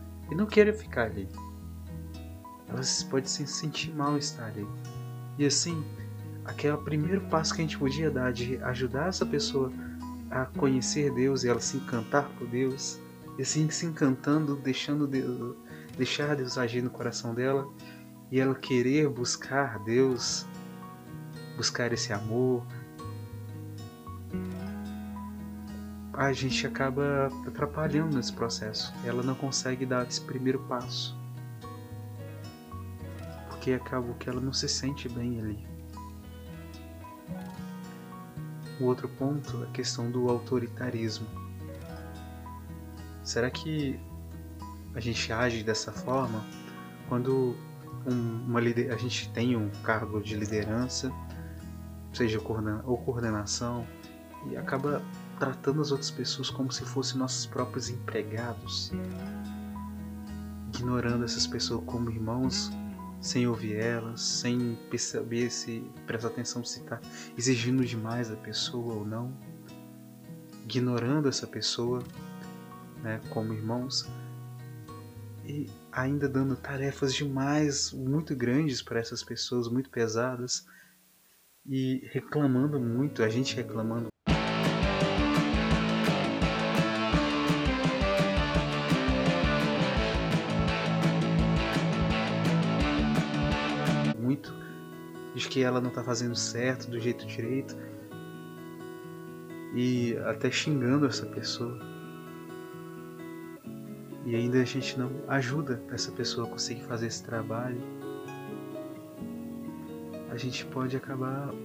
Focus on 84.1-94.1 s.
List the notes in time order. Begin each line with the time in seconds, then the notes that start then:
84.27 A2 E3 A3 E4 A4 C#5, kick, ride
84.31 snare
84.46 E4 A4 C#5, ride
84.63 E4 A4 C#5, snare, clap, ride
84.81 G2 D3 G3 D4 G4, kick, ride
84.86 D5
85.00 snare, ride
85.17 D3 A3 D4 A4 D5, kick, ride
85.35 snare, clap, ride
85.52 A2 E3 A3 E4 A4 C#5, kick, ride
85.71 kick, snare, ride
85.88 E4 A4 C#5, ride
86.04 G2 D3 G3 E4 A4 C#5, snare, clap, ride
86.22 A2 E3 E4 A4 C#5, ride
86.41 A2 E3 A3 E4 A4 C#5, kick, snare, ride
86.59 E4 A4 C#5, ride
86.74 A3 E4 A4 C#5, snare, clap, ride
86.92 E4 A4 E5, ride
87.10 D3 A3 D4 A4 D5, kick, crash
87.14 snare
87.30 D4 A4 D5, ride
87.47 D4 A4 D5, snare, clap, ride
87.65 C3 G3 C4 G4 C5, kick, ride
87.84 snare, ride
88.00 G3 D4 G4 D5, kick, ride
88.18 snare, clap, ride
88.36 D3 A3 D4 A4 D5, kick, ride
88.55 kick, snare, ride
88.72 D4 A4 D5, clap, ride
88.89 C3 G3 C4 D4 A4 D5, snare, clap, ride
89.05 C3 D4 A4 D5, kick, ride
89.10 G3 C4
89.24 F3 C4 D4 F4 A4 D5, snare, ride
89.43 D3 A3 D4 A4 D5, kick, ride
89.58 D4 A4 B4, clap
89.62 snare
89.77 C3 G3 C4 D4 A4 C#5, snare
89.95 A2 E3 A3 E4 A4 C#5, kick, crash
90.13 A2 E3 E4 A4 C#5, kick, ride
90.31 A2 E3 E4 A4 B4, snare, clap, ride
90.48 A2 E3 E4 A4 C#5, ride
90.59 kick
90.65 A2 E3 A3 E4 A4 C#5, kick, ride
90.82 A2 E4 A4 C#5
90.86 E3, ride
91.00 A2 E3 E4 A4 C#5, clap, ride
91.04 snare
91.19 A2 E3 E4 A4 C#5, ride
91.39 A2 E3 E4 A4 C#5, kick, ride
91.56 A2 E3 A3 E4 A4 C#5, kick, ride
91.74 A2 E3 E4 A4 C#5, snare, clap, ride
91.92 A2 E3 E4 A4 C#5, ride
92.01 kick
92.08 A2 E3 A3 E4 A4 C#5, kick, ride
92.27 A2 E3 E4 A4 C#5, ride
92.45 A2 E3 E4 A4 B4, snare, clap, ride
92.62 A2 E3 E4, ride
92.66 A4 C#5
92.79 D3 A3 D4 F#4 A4, kick, ride
92.85 D5
92.98 D3 A3, kick, ride
93.02 F#4 A4 D5
93.15 D3 A3 F#4 A4, snare, clap, ride
93.20 D5
93.34 D3 A3 F#4 A4 D5, ride
93.43 kick
93.50 D3 A3 D4 F#4 A4 D5, kick, ride
93.69 D3 A3 F#4 A4 D5, ride
93.86 D3 A3 F#4 A4 D5, snare, clap, ride
94.04 D3 A3 F#4 A4 D5, ride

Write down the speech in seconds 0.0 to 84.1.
e não queira ficar ali. Ela pode se sentir mal estar ali. E assim, aquele primeiro passo que a gente podia dar de ajudar essa pessoa a conhecer Deus e ela se encantar por Deus, e assim se encantando, deixando Deus, deixar Deus agir no coração dela e ela querer buscar Deus, buscar esse amor, a gente acaba atrapalhando nesse processo. Ela não consegue dar esse primeiro passo. Porque acaba que ela não se sente bem ali. O outro ponto é a questão do autoritarismo. Será que a gente age dessa forma quando uma, a gente tem um cargo de liderança, seja ou coordenação, e acaba tratando as outras pessoas como se fossem nossos próprios empregados, ignorando essas pessoas como irmãos, sem ouvir elas, sem perceber se prestar atenção se está exigindo demais da pessoa ou não, ignorando essa pessoa né, como irmãos e ainda dando tarefas demais, muito grandes para essas pessoas, muito pesadas e reclamando muito, a gente reclamando